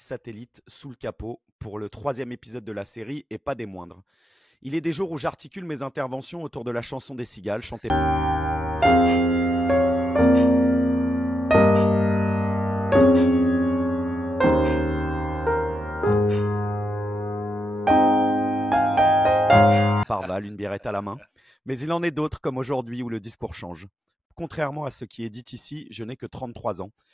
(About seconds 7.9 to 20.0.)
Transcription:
7.90 8.77 D#2 medium
7.90 8.80 C#4 soft
7.90 8.80 D#4 soft
7.90 8.82 G5 medium
8.82 10.15 F2 medium
8.82 10.15 C4 soft
8.82 10.15 G#4 soft
8.82 9.72 F5 medium
9.69 10.16 C#5 medium
10.15 11.51 F2 medium
10.15 11.51 A#3 soft
10.15 11.51 A#4 soft
10.15 11.53 D5 medium
11.51 12.91 G2 medium
11.51 12.91 A#3 soft
11.51 12.91 A#4 soft
11.51 12.93 D#5 medium
12.92 14.39 F2 medium
12.92 14.39 C#4 soft
12.92 14.39 G#4 soft
12.92 14.42 C#5 medium
14.40 16.02 D#2 soft
14.40 16.02 C#4 soft
14.40 16.02 D#4 soft
14.40 15.48 C5 medium
15.47 16.05 A#4 medium
16.03 19.47 G#2 soft
16.03 18.99 G#4 medium
17.87 19.47 C4 soft
17.87 19.47 D#4 soft
17.87 18.68 D#5 medium
17.87 18.72 G5 medium
18.72 18.98 F5 soft
18.72 18.99 G#5 medium
18.97 19.24 D#5 soft
18.97 19.25 G5 medium
19.25 19.49 C5 soft
19.25 19.50 D#5 medium
19.50 20.03 G#2 medium
19.50 20.03 C#5 medium
19.50 20.03 F5 medium

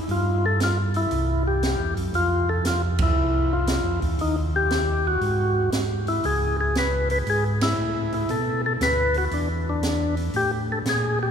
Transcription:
0.08 1.07 G2 medium
0.08 0.45 F4 medium
0.08 open hi-hat soft
0.46 0.60 A4 medium
0.60 0.78 F4 medium
0.60 snare medium
0.60 closed hi-hat soft
0.94 1.43 E4 medium
0.94 open hi-hat soft
1.11 1.76 C2 medium
1.11 open hi-hat soft
1.47 1.94 G4 medium
1.63 snare medium
1.63 closed hi-hat soft
1.80 1.96 E2 medium
1.95 2.12 F#2 medium
1.95 open hi-hat soft
2.13 3.12 F2 medium
2.13 2.50 F4 medium
2.13 open hi-hat soft
2.49 2.65 A4 medium
2.65 2.82 F4 medium
2.65 snare medium
2.65 closed hi-hat soft
2.98 3.54 E4 medium
2.98 kick medium
2.98 ride medium
3.16 3.81 C2 medium
3.53 4.00 F4 medium
3.67 snare medium
3.67 closed hi-hat soft
3.84 4.00 F2 medium
4.01 4.17 E2 medium
4.01 kick soft
4.01 open hi-hat soft
4.19 5.17 D#2 medium
4.19 4.36 D#4 medium
4.19 open hi-hat soft
4.56 5.07 G4 medium
4.70 snare medium
4.70 closed hi-hat soft
5.07 5.70 F#4 medium
5.21 5.69 G#2 medium
5.21 open hi-hat soft
5.72 6.21 G#2 medium
5.72 snare medium
5.72 closed hi-hat soft
6.07 6.25 E4 medium
6.07 open hi-hat soft
6.23 7.23 C#2 medium
6.23 6.57 G#4 medium
6.23 open hi-hat soft
6.61 6.77 G#4 medium
6.75 7.09 B4 medium
6.75 snare medium
6.75 closed hi-hat soft
7.10 7.18 B4 medium
7.10 open hi-hat soft
7.27 7.74 G#2 medium
7.27 7.44 G#4 medium
7.27 open hi-hat soft
7.61 8.13 E4 medium
7.61 snare medium
7.61 ride medium
7.78 8.26 A2 medium
8.12 8.31 E4 medium
8.12 open hi-hat soft
8.29 8.77 B2 medium
8.29 8.62 A4 medium
8.29 open hi-hat soft
8.66 8.73 A4 medium
8.81 9.28 D2 medium
8.81 9.17 B4 medium
8.81 snare medium
8.81 closed hi-hat soft
9.14 9.25 F#4 medium
9.14 open hi-hat soft
9.31 10.30 E2 medium
9.31 9.49 D4 medium
9.31 open hi-hat soft
9.69 10.15 D4 medium
9.83 snare medium
9.83 closed hi-hat soft
10.17 open hi-hat soft
10.33 10.82 A2 medium
10.33 10.51 G4 medium
10.33 open hi-hat soft
10.72 10.79 A4 medium
10.85 11.31 A#2 medium
10.85 11.19 G#4 medium
10.85 snare medium
10.85 closed hi-hat soft
11.23 11.30 G4 medium

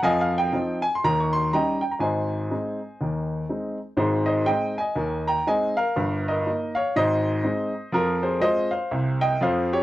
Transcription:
0.02 0.45 F2 medium
0.02 0.45 F3 medium
0.02 0.20 D#5 medium
0.02 0.20 F5 medium
0.02 0.20 G#5 medium
0.21 0.38 F5 medium
0.38 0.84 G5 medium
0.53 0.80 F3 soft
0.53 0.80 C4 soft
0.53 0.81 D#4 medium
0.82 0.93 G#5 medium
0.95 1.04 C6 medium
1.04 1.46 D#2 medium
1.04 1.46 D#3 medium
1.04 1.19 A#5 medium
1.20 1.34 C#6 medium
1.33 1.52 C6 medium
1.53 1.80 G3 soft
1.53 1.80 C#4 soft
1.53 1.81 D#4 soft
1.53 1.82 D#5 medium
1.53 1.80 G5 medium
1.53 1.83 A#5 medium
1.81 1.92 G5 medium
1.91 2.02 A#5 soft
1.99 2.42 G#1 medium
1.99 2.43 G#2 medium
1.99 3.76 C5 soft
1.99 3.76 D#5 soft
1.99 3.79 G#5 medium
2.51 2.78 G#3 soft
2.51 2.78 C4 soft
2.51 2.78 D#4 soft
3.01 3.43 D#2 soft
3.01 3.43 D#3 soft
3.49 3.77 G#3 soft
3.49 3.77 C4 soft
3.49 3.77 D#4 soft
3.97 4.40 G#1 medium
3.97 4.40 G#2 medium
3.97 4.27 G#4 medium
3.97 4.26 C5 medium
4.26 4.46 C5 medium
4.26 4.46 D#5 medium
4.46 4.73 G#3 soft
4.46 4.74 C4 soft
4.46 4.74 D#4 soft
4.46 4.76 D#5 medium
4.46 4.77 G5 medium
4.78 5.25 D#5 medium
4.78 5.27 G#5 medium
4.96 5.38 D#2 medium
4.96 5.39 D#3 medium
5.28 5.46 G5 medium
5.28 5.47 A#5 medium
5.47 5.74 G#3 soft
5.47 5.74 C4 soft
5.47 5.74 D#4 soft
5.47 5.75 D#5 medium
5.47 5.77 G#5 medium
5.77 6.23 A#4 medium
5.77 6.26 F5 medium
5.96 6.38 G1 medium
5.96 6.38 G2 medium
6.28 6.73 A#4 medium
6.28 6.76 D#5 medium
6.47 6.73 A#3 soft
6.47 6.73 D#4 soft
6.75 6.94 C#5 medium
6.75 6.94 F5 medium
6.96 7.37 G#1 medium
6.96 7.37 G#2 medium
6.96 7.90 C5 medium
6.96 7.94 D#5 medium
7.43 7.71 G#3 soft
7.43 7.71 C4 soft
7.43 7.71 D#4 soft
7.92 8.35 F2 medium
7.92 8.34 F3 medium
7.92 8.22 F4 medium
7.92 8.23 A#4 medium
8.23 8.41 G#4 soft
8.23 8.41 C5 medium
8.40 8.68 G#3 soft
8.40 8.68 C4 soft
8.40 8.68 F4 soft
8.40 8.70 C5 medium
8.40 8.72 D#5 medium
8.71 9.18 C5 medium
8.71 9.21 F5 medium
8.91 9.33 C2 medium
8.91 9.33 C3 medium
9.21 9.39 D#5 medium
9.21 9.41 G5 medium
9.41 9.80 F2 medium
9.41 9.80 F3 medium
9.41 9.70 C5 medium
9.41 9.71 F5 medium
9.73 9.83 G4 medium
9.73 9.83 C#5 medium

